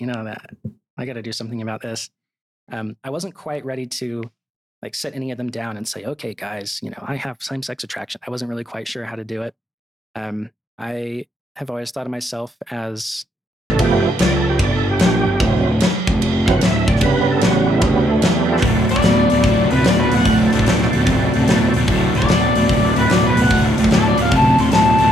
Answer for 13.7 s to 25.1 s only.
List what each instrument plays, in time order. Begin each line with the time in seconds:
13.70 tonewheel organ A4
13.79 picked electric bass G1, tonewheel organ F3 A3 B3 G4, kick, crash
14.19 picked electric bass C#2, tonewheel organ D5, snare, crash
14.36 tonewheel organ A4
14.49 tonewheel organ G4
14.59 picked electric bass G1, tonewheel organ D5, kick, crash
14.76 tonewheel organ A4
14.90 tonewheel organ G4
14.99 picked electric bass A#1, snare, crash
15.04 tonewheel organ G4
15.26 picked electric bass G1
15.40 picked electric bass D1, tonewheel organ E3 F#3 C4, kick, crash
15.67 picked electric bass D1
15.80 snare, crash
16.07 picked electric bass F1, kick
16.22 crash
16.46 picked electric bass G1, tonewheel organ E3 F#3 C4 F5 F#5, kick
16.61 picked electric bass D1, tonewheel organ E5, snare, crash
16.88 picked electric bass D1, tonewheel organ D5, kick
16.96 snare
17.01 picked electric bass G2, tonewheel organ C#3 G3 B3 B4, kick, crash
17.31 tonewheel organ A4
17.41 picked electric bass A1, tonewheel organ F#4, snare, crash
17.70 tonewheel organ E4
17.81 picked electric bass D2, tonewheel organ C#3 G3 B3, kick, crash
18.08 tonewheel organ A3
18.19 picked electric bass E2, tonewheel organ G#3 A3, crash
18.24 snare
18.30 tonewheel organ G3 A3
18.35 tonewheel organ B3 C4
18.41 tonewheel organ D4 E4
18.47 tonewheel organ F4 G4
18.52 tonewheel organ A4 B4
18.57 tonewheel organ F#4 A4 C5, snare
18.61 picked electric bass D1, overdriven electric guitar D2 A2, tonewheel organ C5 D5, kick, open hi-hat
18.89 picked electric bass D1, overdriven electric guitar D2 A2, electric slide guitar D5, open hi-hat
18.96 kick
19.02 picked electric bass D1, overdriven electric guitar D2 B2, snare, open hi-hat
19.30 picked electric bass D1, overdriven electric guitar D2 B2, open hi-hat
19.44 picked electric bass D1, overdriven electric guitar D2 C3, kick, open hi-hat
19.71 picked electric bass D1, overdriven electric guitar D2 C3, electric slide guitar B4, open hi-hat
19.84 picked electric bass D1, overdriven electric guitar D2 B2, electric slide guitar D5, snare, open hi-hat
20.00 electric slide guitar B4
20.12 picked electric bass D1, overdriven electric guitar D2 B2, electric slide guitar F#5, open hi-hat
20.25 picked electric bass D1, overdriven electric guitar D2 A2, kick, open hi-hat
20.53 picked electric bass D1, overdriven electric guitar D2 A2, open hi-hat
20.59 kick
20.66 picked electric bass D1, overdriven electric guitar D2 B2, snare, open hi-hat
20.82 snare
20.93 picked electric bass D1, overdriven electric guitar D2 B2, open hi-hat
21.07 picked electric bass D1, overdriven electric guitar D2 C3, kick, open hi-hat
21.34 picked electric bass D1, overdriven electric guitar D2 C3, open hi-hat
21.48 picked electric bass D1, overdriven electric guitar D2 B2, snare, open hi-hat
21.74 picked electric bass D1, overdriven electric guitar D2 B2, open hi-hat
21.87 picked electric bass D1, overdriven electric guitar D2 A2, tonewheel organ F#4 A4 C5 D5, kick, open hi-hat
22.15 picked electric bass D1, overdriven electric guitar D2 A2, electric slide guitar D5, open hi-hat
22.22 kick
22.29 picked electric bass D1, overdriven electric guitar D2 B2, snare, open hi-hat
22.55 picked electric bass D1, overdriven electric guitar D2 B2, open hi-hat
22.69 picked electric bass D1, overdriven electric guitar D2 C3, kick, open hi-hat
22.96 picked electric bass D1, overdriven electric guitar D2 C3, electric slide guitar B4, open hi-hat
23.09 picked electric bass D1, overdriven electric guitar D2 B2, electric slide guitar D5, snare, open hi-hat
23.27 electric slide guitar B4
23.36 picked electric bass D1, overdriven electric guitar D2 B2, open hi-hat
23.42 electric slide guitar F#5
23.50 picked electric bass D1, overdriven electric guitar D2 A2, kick, open hi-hat
23.77 picked electric bass D1, overdriven electric guitar D2 A2, open hi-hat
23.84 kick
23.91 picked electric bass D1, overdriven electric guitar D2 B2, electric slide guitar A4, snare, open hi-hat
24.08 electric slide guitar D5
24.17 picked electric bass D1, overdriven electric guitar D2 B2, open hi-hat
24.22 electric slide guitar F5
24.31 picked electric bass D1, overdriven electric guitar D2 C3, kick, open hi-hat
24.36 electric slide guitar A5
24.58 picked electric bass D1, overdriven electric guitar D2 C3, electric slide guitar C6, open hi-hat
24.72 picked electric bass D1, overdriven electric guitar D2 B2, electric slide guitar A5, snare, open hi-hat
24.99 picked electric bass D1, overdriven electric guitar D2 B2, open hi-hat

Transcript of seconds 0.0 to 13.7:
You know, that I got to do something about this. Um, I wasn't quite ready to like sit any of them down and say, okay, guys, you know, I have same sex attraction. I wasn't really quite sure how to do it. Um, I have always thought of myself as